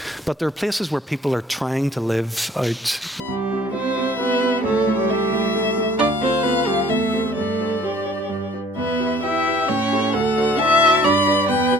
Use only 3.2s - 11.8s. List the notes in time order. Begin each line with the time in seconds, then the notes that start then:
Already playing: C4 G4
3.28 C2 G3 G4
3.51 C4 E4 G4
3.74 C4 E4 G4 C5 E5
3.97 C4 E4 G4
4.19 B3 C4 E4 G4 B4
4.42 C4 E4 G4
4.63 C#2 A3 A4 C#5
4.87 A3 E4 A4
4.98 G3 G4
5.10 A3 E4 A4 E5
5.32 A3 E4 A4
5.55 A3 E4 A4
5.77 A3 E4 A4
5.98 D2 D4 D5 F5
6.21 C4 F4 A4 C5
6.43 B3 C4 F4 A4 B4
6.66 G3 C4 F4 G4 A4
6.89 E2 A3 A4 E5
7.13 C4 G4 C5
7.36 G2 A3 A4 D5
7.60 D4 G4 C5
7.82 G3 D4 G4 C5
8.05 D4 G4 C5
8.29 G2
8.54 D4 G4 B4
8.76 E2 B3 B4 E5
8.99 E4 G4 B4
9.23 E4 G4 B4 E5 G5
9.47 E4 G4 B4
9.69 A2 C#4 C#5
9.92 E4 G4 A4
10.13 D2 A3 A4 F#5
10.37 D4 F#4 C5
10.59 D4 E4 F#4 C5 E5 A5
10.83 D4 F#4 C5
11.04 G2 D4 D5 B5
11.27 D4 G4 B4
11.48 E2 B3 B4 G5
11.71 D4 G4 B4